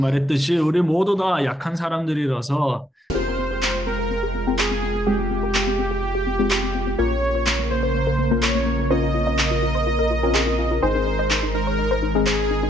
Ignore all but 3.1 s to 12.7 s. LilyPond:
<<
  \new Staff \with { instrumentName = "Supersaw synth" } { \time 4/4 \key f \minor \tempo 4 = 125 c''4. bes'4. aes'4 | g'1 | des''4. c''4. des''4 | ees''1 |
c''4. bes'4. aes'4 | }
  \new Staff \with { instrumentName = "Synth stab" } { \time 4/4 \key f \minor <c' f' g' aes'>2~ <c' f' g' aes'>8. <c' f' aes' g''>4~ <c' f' aes' g''>16 | <aes c' f' g'>2~ <aes c' f' g'>8. <aes c' f' g'>4~ <aes c' f' g'>16 | <bes des' f' bes'>2~ <bes des' f' bes'>8. <bes des' f' bes'>4~ <bes des' f' bes'>16 | <c' des' f' bes'>2~ <c' des' f' bes'>8. <c' des' f' bes'>4~ <c' des' f' bes'>16 |
<aes c' ees' aes'>2~ <aes c' ees' aes'>8. <aes c' ees' aes'>4~ <aes c' ees' aes'>16 | }
  \new Staff \with { instrumentName = "Synth arpeggio sound" } { \time 4/4 \key f \minor aes'16 c'16 c'16 c''16 c'16 c'16 c'16 bes'16 c'16 aes'16 c'16 c'16 aes'16 c'16 c'16 c'16 | g'16 c'16 c'16 bes'16 c'16 c'16 c'16 aes'16 c'16 g'16 c'16 c'16 g'16 c'16 c'16 c'16 | bes'16 bes16 bes16 des''16 bes16 bes16 bes16 c''16 bes16 bes'16 bes16 bes16 bes'16 bes16 bes16 bes16 | c''16 f'16 f'16 ees''16 f'16 f'16 f'16 c''16 f'16 bes'16 f'16 f'16 aes'16 f'16 f'16 f'16 |
c''16 ees'16 ees'16 ees''16 ees'16 ees'16 ees'16 des''16 ees'16 c''16 ees'16 ees'16 c''16 ees'16 ees'16 ees'16 | }
  \new Staff \with { instrumentName = "Analog synth pad" } { \time 4/4 \key f \minor << { g''1 | r1 | bes'1~ | bes'1~ |
bes'1 | } \\ { <aes f'>1~ | <aes f'>1 | <des bes>1~ | <des bes>1 |
<ees aes>1 | } >> }
  \new Staff \with { instrumentName = "Analog synth bass" } { \clef bass \time 4/4 \key f \minor f,,1~ | f,,1 | bes,,1~ | bes,,1 |
aes,,1 | }
  \new DrumStaff \with { instrumentName = "Drums" } \drummode { \time 4/4 r4 hc4 r4 hc4 | r4 hc4 r4 hc4 | r4 hc4 r4 hc4 | r4 hc4 r4 hc4 |
r4 hc4 r4 hc4 | }
>>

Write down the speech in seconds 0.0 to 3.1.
말했듯이 우리 모두 다 약한 사람들이라서